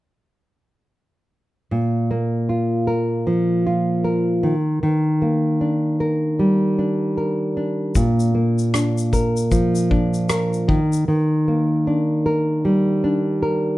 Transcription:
1.71 A#2
2.11 A#3
2.49 F4
2.87 A#4
3.27 F3
3.67 F4
4.04 A#4
4.43 D#3
4.83 D#3
5.22 A#3
5.61 D4
6.00 A#4
6.39 G3
6.79 D4
7.18 A#4
7.57 D4
7.95 A#2, kick, shaker
8.20 shaker
8.35 A#3
8.59 shaker
8.74 D4, cross-stick, shaker
8.98 shaker
9.13 A#4, kick, shaker
9.37 shaker
9.51 F3, kick, shaker
9.75 shaker
9.91 D4, kick
10.14 shaker
10.29 A#4, cross-stick, shaker
10.53 shaker
10.68 D#3, kick
10.93 shaker
11.08 D#3
11.48 A#3
11.87 D4
12.26 A#4
12.65 G3
13.04 D4
13.43 A#4

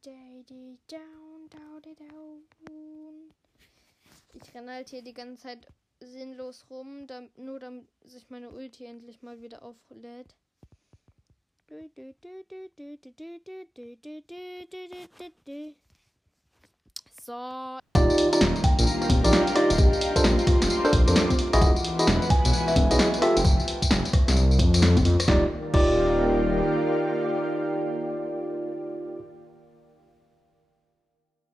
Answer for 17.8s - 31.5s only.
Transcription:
17.95 D#1 D#3 G3 A#3 D4 D#4 F4 G4 D5 F5, kick, tambourine
18.10 tambourine
18.18 A#5, open hi-hat
18.33 D#4 F4 G4 D5 A#5, closed hi-hat, tambourine
18.41 D#1, snare
18.45 F5
18.56 tambourine
18.64 G5, kick, open hi-hat
18.69 G5
18.79 A#1, closed hi-hat, tambourine
18.87 tambourine
19.02 cross-stick, tambourine
19.10 D#1, kick, open hi-hat, high conga
19.24 A#1 D#4 F4 G4 D5, closed hi-hat, tambourine
19.33 snare, tambourine
19.47 closed hi-hat, tambourine
19.56 D#4 F4 G4 D5 D#5, cross-stick, open hi-hat
19.70 D#1, closed hi-hat, tambourine
19.78 A#1 A3 C4 F4 G4, kick, tambourine
19.93 tambourine
20.01 open hi-hat
20.09 C6
20.16 D4 F4 A4 A#4 C5, kick, closed hi-hat, tambourine
20.24 A#1 F4, snare, tambourine
20.39 closed hi-hat, tambourine
20.47 F4, kick, cross-stick, open hi-hat
20.62 F1 D6, snare, closed hi-hat, tambourine
20.70 tambourine
20.85 D4 A4 A#4 C5, tambourine
20.93 A#1, kick, open hi-hat
21.08 F2 D4 A4 A#4 C5, cross-stick, closed hi-hat, tambourine
21.16 snare, tambourine
21.30 kick, closed hi-hat, tambourine, high conga
21.39 open hi-hat
21.53 A#1 E4 F#4 G#4 D#5, cross-stick, closed hi-hat, tambourine
21.62 E1 E3 G#3 B3 E4 F#4 F#5, kick, tambourine
21.76 tambourine
21.81 F#5, open hi-hat
21.89 B4
21.99 E4 F#4 G#4 D#5 B5, closed hi-hat, tambourine
22.07 E1, snare, tambourine
22.22 tambourine
22.28 G#5, kick, open hi-hat
22.45 B1, closed hi-hat, tambourine
22.53 tambourine
22.68 E5, cross-stick, tambourine
22.76 E1, kick, open hi-hat, high conga
22.91 B1 E4 F#4 G#4 D#5, closed hi-hat, tambourine
22.99 snare, tambourine
23.14 closed hi-hat, tambourine
23.22 F4 G4 A4 E5 G5, cross-stick, open hi-hat
23.35 F1 C5 G5 A5, closed hi-hat, tambourine
23.45 F1, kick, tambourine
23.60 tambourine
23.68 open hi-hat
23.82 kick, closed hi-hat, tambourine
23.91 F1, snare, tambourine
24.05 closed hi-hat, tambourine
24.13 kick, cross-stick, open hi-hat
24.28 C2, snare, closed hi-hat, tambourine
24.37 tambourine
24.51 tambourine
24.59 F2, kick, open hi-hat
24.74 cross-stick, closed hi-hat, tambourine
24.82 snare
24.97 F1, kick, closed hi-hat, tambourine, high conga
25.05 F2, open hi-hat
25.20 cross-stick, closed hi-hat, tambourine
25.28 D#1 D#3 A#3 D#4 F4 G4 D5, kick, snare
25.37 A#4
25.44 F5
25.49 G5
25.74 D#1 D#4 F4 G4 D5, kick, crash

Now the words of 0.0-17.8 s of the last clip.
daddy, down, down, down. Ich renne halt hier die ganze Zeit sinnlos rum, damit, nur damit sich meine Ulti endlich mal wieder auflädt. So,